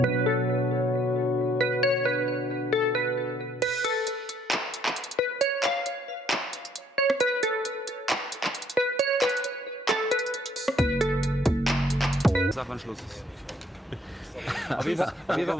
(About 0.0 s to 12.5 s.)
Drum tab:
CC |------------------------------------------------|------------------------------------------------|x-----------------------------------------------|------------------------------------------------|
HH |------------------------------------------------|------------------------------------------------|x-----x-----x-----x-----x-----x-----x-x-x-------|x-----x-----x-----------x-----x--x--x-----------|
CP |------------------------------------------------|------------------------------------------------|------------------------x--------x--------------|------x-----------------x-----------------------|
SD |------------------------------------------------|------------------------------------------------|------------------------------------------------|---------------------------------------------r--|
BD |------------------------------------------------|------------------------------------------------|------------------------------------------------|------------------------------------------------|

CC |------------------------------------------------|------------------------------------------------|------------------------------------------------|
HH |x-----x-----x-----x-----x-----x-----x-x-x-------|x-----x-x-x-x-----------x-----x-x-x-x--x--o-----|x-----x-----x-----x-----x-----x-----x-x-x-------|
CP |------------------------x--------x--------------|------x-----------------x-----------------------|------------------------x--------x--------------|
SD |------------------------------------------------|---------------------------------------------r--|------------------------------------------------|
BD |------------------------------------------------|------------------------------------------------|o-----------------o--------------------o--------|